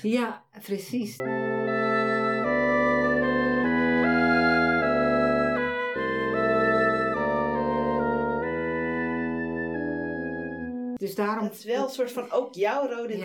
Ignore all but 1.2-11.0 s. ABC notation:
X:1
M:6/8
L:1/16
Q:3/8=49
K:Ephr
V:1 name="Flute"
a2 e'4 d'4 c'2 | b2 f'4 e'4 b2 | c'2 e'4 d'2 c'2 _b2 | b6 z6 |]
V:2 name="Oboe"
a6 b3 a3 | ^g6 g4- g z | a6 _b6 | a6 ^g4 z2 |]
V:3 name="Clarinet"
A2 e4 d4 c2 | B2 f4 e4 B2 | c2 e4 d2 c2 _B2 | B6 z6 |]
V:4 name="French horn"
A,6 B,6- | B,6 B,4 z2 | A,6 _B,6 | B,6 D2 C2 B,2 |]
V:5 name="Bassoon" clef=bass
C,6 D,,6 | E,,6 D,,4 z2 | C,,6 D,,6 | E,,8- E,,2 z2 |]